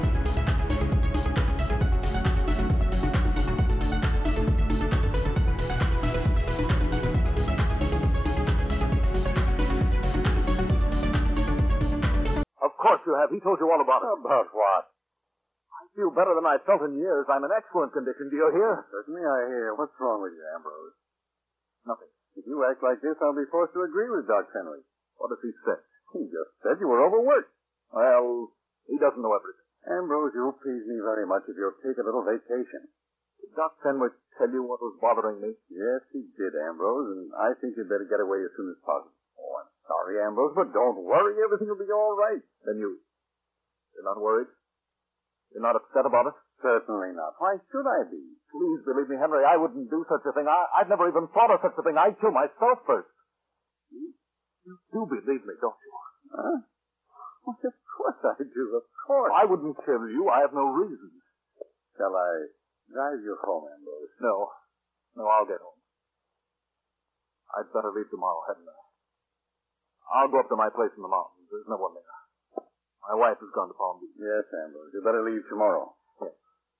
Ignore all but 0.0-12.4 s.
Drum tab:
HH |xxoxxxoxxxoxxxo-|xxoxxxoxxxoxxxox|xxoxxxoxxxo-xxo-|xxoxxxoxxxoxxxox|
SH |x-xxx-xxx-xxx-xx|x-xxx-xxx-xxx-xx|x-xxx-xxx-xxx-xx|x-xxx-xxx-xxx-xx|
CP |----x-------x---|----x-------x---|----x-------x---|----x-------x---|
CG |------o---o-----|------o----o-oo-|------o---o-----|------o----o-oo-|
BD |o---o---o---o---|o---o---o---o---|o---o---o---o---|o---o---o---o---|

HH |xxoxxxo-xxo-xxox|xxoxxxoxxxoxxxox|xxo-xxo-xxoxxxox|
SH |x-xxx-xxx-xxx-xx|x-xxx-xxx-xxx-xx|x-xxx-xxx-xxx-xx|
CP |----x-------x---|----x-------x---|----x-------x---|
CG |------o---o-----|------o----o-oo-|------o---o-----|
BD |o---o---o---o---|o---o---o---o---|o---o---o-o-o---|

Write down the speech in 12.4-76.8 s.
Of course you have. He told you all about it. About what? I feel better than I've felt in years. I'm in excellent condition. Do you hear? Certainly I hear. What's wrong with you, Ambrose? Nothing. If you act like this, I'll be forced to agree with Doc Fenwick. What has he said? He just said you were overworked. Well, he doesn't know everything. Ambrose, you'll please me very much if you'll take a little vacation. Did Doc Fenwick tell you what was bothering me? Yes, he did, Ambrose, and I think you'd better get away as soon as possible. Oh, I'm sorry, Ambrose, but don't worry. Everything will be all right. Then you... You're not worried? You're not upset about it? Certainly not. Why should I be? Please believe me, Henry, I wouldn't do such a thing. I, I've never even thought of such a thing. I'd kill myself first. You, you do believe me, don't you? Huh? Well, of course I do, of course. I wouldn't kill you. I have no reason. Shall I drive you home, Ambrose? No. No, I'll get home. I'd better leave tomorrow, hadn't I? I'll go up to my place in the mountains. There's no one there. My wife has gone to Palm Beach. Yes, Ambrose. You better leave tomorrow. Yes.